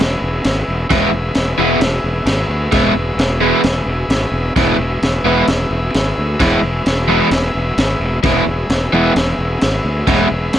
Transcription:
Already playing: transistor combo organ G#4 B4 E5
0.00 fingered electric bass E1, snare, crash
0.22 fingered electric bass E1
0.44 fingered electric bass G#1, snare, crash
0.68 fingered electric bass E1
0.90 fingered electric bass E1, overdriven electric guitar E3 G#3 B3 E4, transistor combo organ G#4 B4 E5, kick, snare, crash
1.12 fingered electric bass E1
1.35 fingered electric bass E1, snare, crash
1.58 fingered electric bass E1, overdriven electric guitar E3 G#3 B3 E4
1.80 fingered electric bass E1, snare, crash
2.04 fingered electric bass E1
2.25 fingered electric bass G#1, snare, crash
2.49 fingered electric bass D2
2.72 fingered electric bass E1, overdriven electric guitar E3 G#3 B3 E4, kick, snare, crash
2.95 fingered electric bass E1
3.17 fingered electric bass E1, snare, crash
3.41 overdriven electric guitar E3 G#3 B3 E4
3.64 fingered electric bass E1, snare, crash
3.86 fingered electric bass E1
4.09 fingered electric bass G#1, snare, crash
4.32 fingered electric bass E1
4.55 fingered electric bass E1, overdriven electric guitar E3 G#3 B3 E4, transistor combo organ G#4 B4 E5, kick, snare, crash
4.78 fingered electric bass E1
5.02 fingered electric bass E1, snare, crash
5.24 fingered electric bass E1, overdriven electric guitar E3 G#3 B3 E4
5.48 fingered electric bass E1, snare, crash
5.71 fingered electric bass E1
5.94 fingered electric bass G#1, snare, crash
6.18 fingered electric bass D2
6.40 fingered electric bass E1, overdriven electric guitar E3 G#3 B3 E4, kick, snare, crash
6.63 fingered electric bass E1
6.86 fingered electric bass E1, snare, crash
7.08 overdriven electric guitar E3 G#3 B3 E4
7.31 fingered electric bass E1, snare, crash
7.55 fingered electric bass E1
7.78 fingered electric bass G#1, snare, crash
8.00 fingered electric bass E1
8.23 fingered electric bass E1, overdriven electric guitar E3 G#3 B3 E4, transistor combo organ G#4 B4 E5, kick, snare, crash
8.47 fingered electric bass E1
8.69 fingered electric bass E1, snare, crash
8.93 fingered electric bass E1, overdriven electric guitar E3 G#3 B3 E4
9.16 fingered electric bass E1, snare, crash
9.39 fingered electric bass E1
9.61 fingered electric bass G#1, snare, crash
9.85 fingered electric bass D2
10.07 fingered electric bass E1, overdriven electric guitar E3 G#3 B3 E4, kick, snare, crash
10.32 fingered electric bass E1
10.53 snare, crash

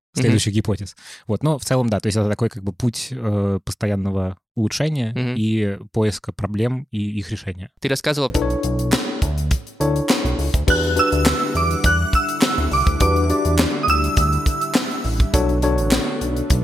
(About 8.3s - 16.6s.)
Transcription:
8.34 analog synth bass B1, tine electric piano D4 E4 A4 B4, kick, closed hi-hat
8.42 tine electric piano C#5
8.50 closed hi-hat
8.63 analog synth bass B1, closed hi-hat
8.79 closed hi-hat
8.92 snare, clap
9.22 analog synth bass D2, kick, closed hi-hat
9.38 closed hi-hat
9.51 kick, closed hi-hat
9.67 closed hi-hat
9.80 analog synth bass D2, tine electric piano D4 E4 A4 C#5, closed hi-hat
9.96 closed hi-hat
10.09 snare, clap
10.25 analog synth bass B1, closed hi-hat
10.39 analog synth bass C#2, open hi-hat
10.54 analog synth bass D2, kick, closed hi-hat
10.67 analog synth bass E2, analog synth pad D3 G3 E4 F#5, tine electric piano D4 F#4 G4 B4, synth bell F#6, kick, crash
10.83 closed hi-hat
10.96 tine electric piano D4 F#4 G4 B4, synth bell E6, closed hi-hat
11.12 analog synth bass D2, closed hi-hat
11.26 snare, clap
11.55 analog synth bass E2, synth bell D6, closed hi-hat
11.71 closed hi-hat
11.84 analog synth bass E2, synth bell F#6, kick, closed hi-hat
12.13 synth bell E6, kick, closed hi-hat
12.29 closed hi-hat
12.42 snare, clap
12.58 analog synth bass D2, closed hi-hat
12.72 analog synth bass C2, synth bell D6, open hi-hat
12.87 analog synth bass D2, kick, closed hi-hat
13.00 analog synth bass E2, tine electric piano D4 F#4 G4 B4, synth bell D6, kick, closed hi-hat
13.16 closed hi-hat
13.30 tine electric piano D4 F#4 G4 D5, closed hi-hat
13.45 analog synth bass E2, closed hi-hat
13.59 snare, clap
13.83 synth bell D#6
13.88 analog synth bass D2, synth bell E6, closed hi-hat
14.04 closed hi-hat
14.17 analog synth bass D2, kick, closed hi-hat
14.33 closed hi-hat
14.46 kick, closed hi-hat
14.61 closed hi-hat
14.75 snare, clap
14.91 closed hi-hat
15.04 analog synth bass A1, open hi-hat
15.20 kick, closed hi-hat
15.33 analog synth bass B1, analog synth pad D3 A3 B3 D4, tine electric piano D4 F#4 A4 C#5, kick, closed hi-hat
15.49 closed hi-hat
15.62 tine electric piano D4 F#4 A4 C#5, closed hi-hat
15.78 analog synth bass A1, closed hi-hat
15.91 snare, clap
16.21 analog synth bass B1, closed hi-hat
16.37 closed hi-hat
16.50 analog synth bass B1, kick, closed hi-hat

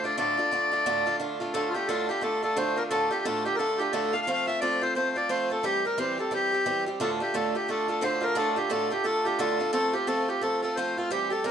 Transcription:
0.04 steel-string acoustic guitar D3 A3 D4 F4, accordion D5
0.17 steel-string acoustic guitar D2 A2 D3 A3 D4 F4, accordion D5
0.38 steel-string acoustic guitar D3 A3 D4 F4
0.51 steel-string acoustic guitar D3 A3 D4 F4
0.72 steel-string acoustic guitar D3 A3 D4 F4
0.86 steel-string acoustic guitar D2 A2 D3 A3 D4 F4
1.06 steel-string acoustic guitar D3 A3 D4 F4
1.19 steel-string acoustic guitar D3 A3 D4 F4
1.40 steel-string acoustic guitar D3 A3 D4 F4
1.54 steel-string acoustic guitar D2 A2 D3 A3 D4 F4, accordion A4
1.69 accordion F4
1.74 steel-string acoustic guitar D3 A3 D4 F4, accordion G4
1.88 steel-string acoustic guitar D2 A2 D3 A3 D4 F4, accordion A4
2.09 steel-string acoustic guitar D3 A3 D4 F4, accordion G4
2.21 steel-string acoustic guitar D3 A3 D4 F4, accordion A4
2.43 steel-string acoustic guitar D3 A3 D4 F4, accordion A4
2.56 steel-string acoustic guitar D2 A2 D3 A3 D4 F4, accordion C5
2.76 steel-string acoustic guitar D3 A3 D4 F4, accordion A#4
2.90 steel-string acoustic guitar D2 A2 D3 A3 D4 F4, accordion A4
3.11 steel-string acoustic guitar D3 A3 D4 F4, accordion G4
3.25 steel-string acoustic guitar D2 A2 D3 A3 D4 F4, accordion A4
3.45 steel-string acoustic guitar D3 A3 D4 F4, accordion G4
3.55 steel-string acoustic guitar D3, accordion A4 A#4
3.59 steel-string acoustic guitar A3 D4 F4
3.78 steel-string acoustic guitar D3 A3 D4 F4, accordion G4
3.92 steel-string acoustic guitar D2 A2 D3 A3 D4 F4, accordion A4
4.13 steel-string acoustic guitar D3 A3 D4 F4, accordion F5
4.22 accordion F5
4.27 steel-string acoustic guitar F3 A3 C4 F4
4.33 accordion F5
4.47 steel-string acoustic guitar A3 C4 F4, accordion E5
4.61 steel-string acoustic guitar F3 A3 C4 F4, accordion D5
4.81 steel-string acoustic guitar A3 C4 F4, accordion C5
4.95 steel-string acoustic guitar F3 A3 C4 F4, accordion C5
5.16 steel-string acoustic guitar A3 C4 F4, accordion D5
5.29 steel-string acoustic guitar F3 A3 C4 F4, accordion C5
5.50 steel-string acoustic guitar A3 C4 F4, accordion A4
5.63 steel-string acoustic guitar E3 G3 C4 G4, accordion G4
5.85 steel-string acoustic guitar G3 C4 G4, accordion A#4
5.98 steel-string acoustic guitar E3 G3 C4 G4, accordion C5
6.18 steel-string acoustic guitar G3 C4 G4, accordion A4
6.31 steel-string acoustic guitar E3 G3 C4 G4, accordion G4
6.52 steel-string acoustic guitar G3 C4 G4
6.66 steel-string acoustic guitar E3 G3 C4 G4
6.86 steel-string acoustic guitar G3 C4 G4
7.00 steel-string acoustic guitar D2 A2 D3 A3 D4 F4, accordion A4
7.20 steel-string acoustic guitar D3 A3 D4 F4, accordion G4
7.34 steel-string acoustic guitar D2 A2 D3 A3 D4 F4, accordion A4
7.55 steel-string acoustic guitar D3 A3 D4 F4, accordion G4
7.68 steel-string acoustic guitar D3 A3 D4 F4, accordion A4
7.88 steel-string acoustic guitar D3 A3 D4 F4, accordion A4
8.01 steel-string acoustic guitar D2 A2 D3 A3 D4 F4, accordion C5
8.21 steel-string acoustic guitar D3 A3 D4 F4, accordion A#4
8.35 steel-string acoustic guitar D2 A2 D3 A3 D4 F4, accordion A4
8.56 steel-string acoustic guitar D3 A3 D4 F4, accordion G4
8.70 steel-string acoustic guitar D2 A2 D3 A3 D4 F4, accordion A4
8.90 steel-string acoustic guitar D3 A3 D4 F4, accordion G4
9.04 steel-string acoustic guitar D3 A3 D4 F4, accordion A4
9.25 steel-string acoustic guitar D3 A3 D4 F4, accordion G4
9.39 steel-string acoustic guitar D2 A2 D3 A3 D4 F4, accordion A4
9.60 steel-string acoustic guitar D3 A3 D4 F4
9.73 steel-string acoustic guitar F3 A3 C4 F4, accordion A4
9.93 steel-string acoustic guitar A3 C4 F4, accordion G4
10.07 steel-string acoustic guitar F3 A3 C4 F4, accordion A4
10.28 steel-string acoustic guitar A3 C4 F4, accordion G4
10.41 steel-string acoustic guitar F3 A3 C4 F4, accordion A4
10.62 steel-string acoustic guitar A3 C4 F4, accordion A4
10.76 steel-string acoustic guitar F3 A3 C4 F4, accordion C5
10.97 steel-string acoustic guitar A3 C4 F4, accordion F4
11.10 steel-string acoustic guitar E3 G3 C4 G4, accordion G4
11.30 steel-string acoustic guitar G3 C4 G4, accordion A4
11.44 steel-string acoustic guitar E3 G3 C4 G4, accordion A#4

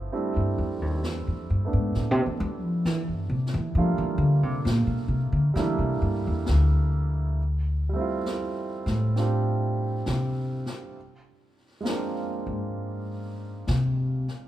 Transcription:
Already playing: grand piano F3 A3 B3 E4
0.12 grand piano G3 A3 C4 D4 E4, brush sweep
0.36 upright bass G2
0.58 upright bass F2
0.81 upright bass D#2
1.04 upright bass E2, snare
1.27 upright bass F2
1.50 upright bass G2
1.65 grand piano A3 B3 D4
1.73 upright bass G#2
1.95 upright bass A2, brush sweep, snare
2.11 upright bass C3
2.26 upright bass E3
2.40 upright bass G3
2.63 upright bass F3
2.85 upright bass E3, snare
3.08 upright bass G2
3.29 upright bass C3
3.46 snare
3.54 upright bass E3
3.75 upright bass F3, grand piano G3 A3 A#3 D4 F4, brush sweep
3.98 upright bass E3
4.18 upright bass D3
4.43 upright bass C3
4.65 upright bass A#2, snare
4.87 upright bass B2
5.08 upright bass C3
5.32 upright bass D3
5.54 upright bass E3, grand piano G3 A3 A#3 D4, brush sweep, snare
5.59 grand piano E4
5.79 upright bass C3
6.02 upright bass G2
6.27 upright bass E2
6.46 upright bass D2, snare
7.37 brush sweep
7.89 grand piano G3
7.93 grand piano A3 C4
7.99 grand piano E4 F4
8.26 snare
8.86 upright bass A2, snare
9.16 grand piano C4 D4 F4 G4, brush sweep, snare
10.06 upright bass C3, snare
10.66 snare
10.95 brush sweep
11.81 grand piano G#3 A#3
11.85 grand piano C4 D4, snare
11.90 grand piano F4
12.46 upright bass G#2
12.75 brush sweep
13.67 upright bass C3, snare
14.28 snare

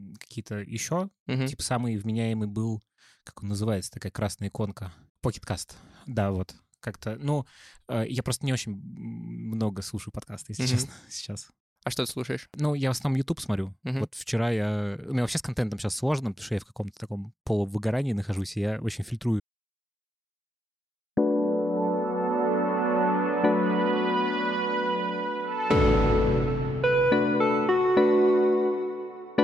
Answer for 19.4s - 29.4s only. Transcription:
21.17 analog synth pad F#3 B3 D4 A4, synth keys A3 D4 F#4 B4
23.44 synth keys A3 D4 F#4 B4, analog synth pad B4
25.42 analog synth pad A4
25.70 synth keys A3 D4 F#4 B4, soft synth lead A4, impact
26.84 soft synth lead B4
27.12 synth keys A3 D4 F#4 B4
27.40 soft synth lead A4
27.69 soft synth lead F#4
27.97 synth keys A3 D4 F#4 B4
29.38 synth keys A3 D4 F#4 B4

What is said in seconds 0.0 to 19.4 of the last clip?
какие-то еще. Угу. Типа самый вменяемый был, как он называется, такая красная иконка. Pocketcast. Да, вот как-то, ну, э, я просто не очень много слушаю подкасты, если mm честно, сейчас. А что ты слушаешь? Ну, я в основном YouTube смотрю. Uh-huh. Вот вчера я... У меня вообще с контентом сейчас сложно, потому что я в каком-то таком полувыгорании нахожусь, и я очень фильтрую,